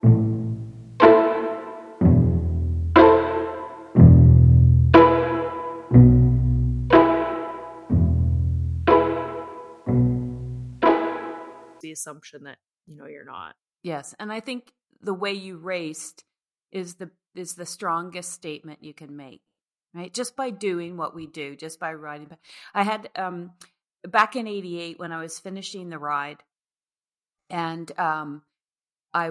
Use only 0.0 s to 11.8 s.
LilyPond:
<<
  \new Staff \with { instrumentName = "Violin section" } { \time 4/4 \key e \phrygian \tempo 4 = 61 r4 c''4 r4 c''4 | r4 b'4 r4 b'4 | r4 b'4 r4 b'4 | }
  \new Staff \with { instrumentName = "Violin section" } { \time 4/4 \key e \phrygian r4 a'4 r4 a'4 | r4 gis'4 r4 gis'4 | r4 gis'4 r4 gis'4 | }
  \new Staff \with { instrumentName = "Viola section" } { \time 4/4 \key e \phrygian r4 e'4 r4 e'4 | r4 e'4 r4 e'4 | r4 e'4 r4 e'4 | }
  \new Staff \with { instrumentName = "Cello section" } { \clef bass \time 4/4 \key e \phrygian a,4 r4 e,4 r4 | e,4 r4 b,4 r4 | e,4 r4 b,4 r4 | }
  \new Staff \with { instrumentName = "Double bass section" } { \clef bass \time 4/4 \key e \phrygian a,,4 r4 e,,4 r4 | e,,4 r4 b,,4 r4 | e,,4 r4 b,,4 r4 | }
>>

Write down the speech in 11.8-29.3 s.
the assumption that you know you're not Yes, and I think the way you raced is the is the strongest statement you can make. Right? Just by doing what we do, just by riding. I had um back in 88 when I was finishing the ride and um I